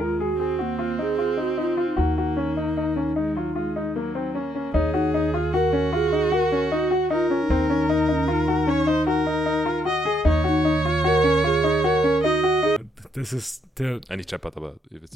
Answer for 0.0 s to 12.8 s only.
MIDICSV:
0, 0, Header, 1, 6, 480
1, 0, Start_track
1, 0, Tempo, 394737
1, 2400, Time_signature, 7, 2, 24, 8
1, 15521, End_track
2, 0, Start_track
2, 0, Title_t, "Celesta"
2, 0, Program_c, 0, 8
2, 5768, Note_on_c, 0, 73, 40
2, 6456, Note_off_c, 0, 73, 0
2, 15395, Note_on_c, 0, 68, 63
2, 15521, Note_off_c, 0, 68, 0
2, 15521, End_track
3, 0, Start_track
3, 0, Title_t, "Ocarina"
3, 0, Program_c, 1, 79
3, 25, Note_on_c, 1, 65, 72
3, 261, Note_on_c, 1, 66, 73
3, 280, Note_off_c, 1, 65, 0
3, 748, Note_on_c, 1, 58, 73
3, 766, Note_off_c, 1, 66, 0
3, 1239, Note_on_c, 1, 68, 76
3, 1257, Note_off_c, 1, 58, 0
3, 1699, Note_off_c, 1, 68, 0
3, 1718, Note_on_c, 1, 66, 74
3, 1923, Note_off_c, 1, 66, 0
3, 1961, Note_on_c, 1, 65, 61
3, 2218, Note_off_c, 1, 65, 0
3, 2218, Note_on_c, 1, 65, 58
3, 2275, Note_on_c, 1, 63, 63
3, 2288, Note_off_c, 1, 65, 0
3, 5314, Note_off_c, 1, 63, 0
3, 6008, Note_on_c, 1, 63, 76
3, 6453, Note_off_c, 1, 63, 0
3, 6751, Note_on_c, 1, 70, 90
3, 7185, Note_off_c, 1, 70, 0
3, 7231, Note_on_c, 1, 68, 77
3, 7716, Note_on_c, 1, 70, 90
3, 7734, Note_off_c, 1, 68, 0
3, 8179, Note_off_c, 1, 70, 0
3, 8186, Note_on_c, 1, 66, 69
3, 8621, Note_off_c, 1, 66, 0
3, 8680, Note_on_c, 1, 65, 76
3, 9029, Note_on_c, 1, 63, 77
3, 9047, Note_off_c, 1, 65, 0
3, 9874, Note_on_c, 1, 61, 72
3, 9893, Note_off_c, 1, 63, 0
3, 10098, Note_off_c, 1, 61, 0
3, 10111, Note_on_c, 1, 63, 79
3, 11965, Note_off_c, 1, 63, 0
3, 12743, Note_on_c, 1, 63, 83
3, 13177, Note_off_c, 1, 63, 0
3, 13457, Note_on_c, 1, 70, 89
3, 13894, Note_off_c, 1, 70, 0
3, 13936, Note_on_c, 1, 68, 87
3, 14418, Note_on_c, 1, 70, 88
3, 14436, Note_off_c, 1, 68, 0
3, 14899, Note_on_c, 1, 66, 76
3, 14917, Note_off_c, 1, 70, 0
3, 15361, Note_off_c, 1, 66, 0
3, 15368, Note_on_c, 1, 68, 87
3, 15521, Note_off_c, 1, 68, 0
3, 15521, End_track
4, 0, Start_track
4, 0, Title_t, "Viola"
4, 0, Program_c, 2, 41
4, 0, Note_on_c, 2, 56, 64
4, 467, Note_off_c, 2, 56, 0
4, 474, Note_on_c, 2, 60, 67
4, 2413, Note_on_c, 2, 58, 60
4, 2431, Note_off_c, 2, 60, 0
4, 3846, Note_off_c, 2, 58, 0
4, 3853, Note_on_c, 2, 56, 61
4, 4082, Note_on_c, 2, 54, 57
4, 4100, Note_off_c, 2, 56, 0
4, 4320, Note_off_c, 2, 54, 0
4, 4327, Note_on_c, 2, 56, 60
4, 4803, Note_on_c, 2, 54, 54
4, 4821, Note_off_c, 2, 56, 0
4, 5283, Note_on_c, 2, 58, 52
4, 5301, Note_off_c, 2, 54, 0
4, 5757, Note_off_c, 2, 58, 0
4, 5764, Note_on_c, 2, 68, 78
4, 6736, Note_on_c, 2, 66, 76
4, 6754, Note_off_c, 2, 68, 0
4, 8648, Note_off_c, 2, 66, 0
4, 8657, Note_on_c, 2, 70, 81
4, 10566, Note_on_c, 2, 73, 88
4, 10584, Note_off_c, 2, 70, 0
4, 10795, Note_on_c, 2, 72, 87
4, 10814, Note_off_c, 2, 73, 0
4, 11020, Note_off_c, 2, 72, 0
4, 11027, Note_on_c, 2, 70, 86
4, 11944, Note_off_c, 2, 70, 0
4, 12005, Note_on_c, 2, 75, 80
4, 12448, Note_off_c, 2, 75, 0
4, 12497, Note_on_c, 2, 73, 101
4, 14837, Note_off_c, 2, 73, 0
4, 14874, Note_on_c, 2, 75, 94
4, 15521, Note_off_c, 2, 75, 0
4, 15521, End_track
5, 0, Start_track
5, 0, Title_t, "Grand piano"
5, 0, Program_c, 3, 0
5, 0, Note_on_c, 3, 70, 56
5, 173, Note_off_c, 3, 70, 0
5, 246, Note_on_c, 3, 68, 57
5, 417, Note_off_c, 3, 68, 0
5, 482, Note_on_c, 3, 68, 56
5, 655, Note_off_c, 3, 68, 0
5, 716, Note_on_c, 3, 66, 53
5, 891, Note_off_c, 3, 66, 0
5, 955, Note_on_c, 3, 65, 61
5, 1131, Note_off_c, 3, 65, 0
5, 1200, Note_on_c, 3, 63, 54
5, 1374, Note_off_c, 3, 63, 0
5, 1437, Note_on_c, 3, 65, 54
5, 1613, Note_off_c, 3, 65, 0
5, 1668, Note_on_c, 3, 63, 51
5, 1847, Note_off_c, 3, 63, 0
5, 1914, Note_on_c, 3, 63, 57
5, 2092, Note_off_c, 3, 63, 0
5, 2156, Note_on_c, 3, 65, 54
5, 2333, Note_off_c, 3, 65, 0
5, 2389, Note_on_c, 3, 66, 66
5, 2569, Note_off_c, 3, 66, 0
5, 2649, Note_on_c, 3, 66, 59
5, 2821, Note_off_c, 3, 66, 0
5, 2876, Note_on_c, 3, 61, 63
5, 3053, Note_off_c, 3, 61, 0
5, 3124, Note_on_c, 3, 63, 52
5, 3299, Note_off_c, 3, 63, 0
5, 3370, Note_on_c, 3, 63, 57
5, 3543, Note_off_c, 3, 63, 0
5, 3600, Note_on_c, 3, 61, 57
5, 3777, Note_off_c, 3, 61, 0
5, 3842, Note_on_c, 3, 63, 52
5, 4018, Note_off_c, 3, 63, 0
5, 4093, Note_on_c, 3, 65, 49
5, 4265, Note_off_c, 3, 65, 0
5, 4322, Note_on_c, 3, 65, 56
5, 4498, Note_off_c, 3, 65, 0
5, 4572, Note_on_c, 3, 63, 53
5, 4744, Note_off_c, 3, 63, 0
5, 4812, Note_on_c, 3, 58, 56
5, 4985, Note_off_c, 3, 58, 0
5, 5047, Note_on_c, 3, 60, 57
5, 5222, Note_off_c, 3, 60, 0
5, 5284, Note_on_c, 3, 61, 56
5, 5459, Note_off_c, 3, 61, 0
5, 5530, Note_on_c, 3, 61, 55
5, 5704, Note_off_c, 3, 61, 0
5, 5765, Note_on_c, 3, 63, 76
5, 5940, Note_off_c, 3, 63, 0
5, 6003, Note_on_c, 3, 66, 68
5, 6179, Note_off_c, 3, 66, 0
5, 6253, Note_on_c, 3, 63, 68
5, 6425, Note_off_c, 3, 63, 0
5, 6490, Note_on_c, 3, 65, 64
5, 6663, Note_off_c, 3, 65, 0
5, 6733, Note_on_c, 3, 66, 69
5, 6905, Note_off_c, 3, 66, 0
5, 6963, Note_on_c, 3, 61, 66
5, 7139, Note_off_c, 3, 61, 0
5, 7206, Note_on_c, 3, 65, 67
5, 7380, Note_off_c, 3, 65, 0
5, 7446, Note_on_c, 3, 63, 60
5, 7620, Note_off_c, 3, 63, 0
5, 7683, Note_on_c, 3, 66, 74
5, 7858, Note_off_c, 3, 66, 0
5, 7928, Note_on_c, 3, 61, 62
5, 8101, Note_off_c, 3, 61, 0
5, 8167, Note_on_c, 3, 63, 66
5, 8340, Note_off_c, 3, 63, 0
5, 8399, Note_on_c, 3, 66, 65
5, 8575, Note_off_c, 3, 66, 0
5, 8638, Note_on_c, 3, 63, 67
5, 8814, Note_off_c, 3, 63, 0
5, 8878, Note_on_c, 3, 61, 61
5, 9055, Note_off_c, 3, 61, 0
5, 9125, Note_on_c, 3, 60, 77
5, 9299, Note_off_c, 3, 60, 0
5, 9359, Note_on_c, 3, 61, 70
5, 9535, Note_off_c, 3, 61, 0
5, 9599, Note_on_c, 3, 63, 70
5, 9775, Note_off_c, 3, 63, 0
5, 9830, Note_on_c, 3, 63, 62
5, 10009, Note_off_c, 3, 63, 0
5, 10065, Note_on_c, 3, 65, 64
5, 10245, Note_off_c, 3, 65, 0
5, 10310, Note_on_c, 3, 66, 67
5, 10489, Note_off_c, 3, 66, 0
5, 10543, Note_on_c, 3, 61, 72
5, 10724, Note_off_c, 3, 61, 0
5, 10784, Note_on_c, 3, 63, 64
5, 10965, Note_off_c, 3, 63, 0
5, 11024, Note_on_c, 3, 66, 72
5, 11205, Note_off_c, 3, 66, 0
5, 11266, Note_on_c, 3, 63, 61
5, 11445, Note_off_c, 3, 63, 0
5, 11501, Note_on_c, 3, 63, 68
5, 11682, Note_off_c, 3, 63, 0
5, 11740, Note_on_c, 3, 65, 60
5, 11921, Note_off_c, 3, 65, 0
5, 11980, Note_on_c, 3, 66, 67
5, 12162, Note_off_c, 3, 66, 0
5, 12223, Note_on_c, 3, 68, 72
5, 12404, Note_off_c, 3, 68, 0
5, 12460, Note_on_c, 3, 63, 81
5, 12642, Note_off_c, 3, 63, 0
5, 12695, Note_on_c, 3, 66, 65
5, 12878, Note_off_c, 3, 66, 0
5, 12947, Note_on_c, 3, 63, 70
5, 13126, Note_off_c, 3, 63, 0
5, 13196, Note_on_c, 3, 65, 63
5, 13371, Note_off_c, 3, 65, 0
5, 13426, Note_on_c, 3, 66, 75
5, 13605, Note_off_c, 3, 66, 0
5, 13665, Note_on_c, 3, 61, 70
5, 13844, Note_off_c, 3, 61, 0
5, 13909, Note_on_c, 3, 65, 69
5, 14087, Note_off_c, 3, 65, 0
5, 14151, Note_on_c, 3, 63, 66
5, 14328, Note_off_c, 3, 63, 0
5, 14398, Note_on_c, 3, 66, 79
5, 14573, Note_off_c, 3, 66, 0
5, 14637, Note_on_c, 3, 61, 66
5, 14811, Note_off_c, 3, 61, 0
5, 14884, Note_on_c, 3, 63, 75
5, 15056, Note_off_c, 3, 63, 0
5, 15120, Note_on_c, 3, 66, 73
5, 15294, Note_off_c, 3, 66, 0
5, 15355, Note_on_c, 3, 63, 69
5, 15521, Note_off_c, 3, 63, 0
5, 15521, End_track
6, 0, Start_track
6, 0, Title_t, "Upright bass"
6, 0, Program_c, 4, 32
6, 0, Note_on_c, 4, 39, 59
6, 2359, Note_off_c, 4, 39, 0
6, 2404, Note_on_c, 4, 39, 54
6, 5719, Note_off_c, 4, 39, 0
6, 5764, Note_on_c, 4, 39, 65
6, 9073, Note_off_c, 4, 39, 0
6, 9115, Note_on_c, 4, 39, 66
6, 12426, Note_off_c, 4, 39, 0
6, 12462, Note_on_c, 4, 39, 72
6, 15521, Note_off_c, 4, 39, 0
6, 15521, End_track
0, 0, End_of_file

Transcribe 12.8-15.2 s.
das ist der. Eigentlich äh, Shepard, aber ihr wisst.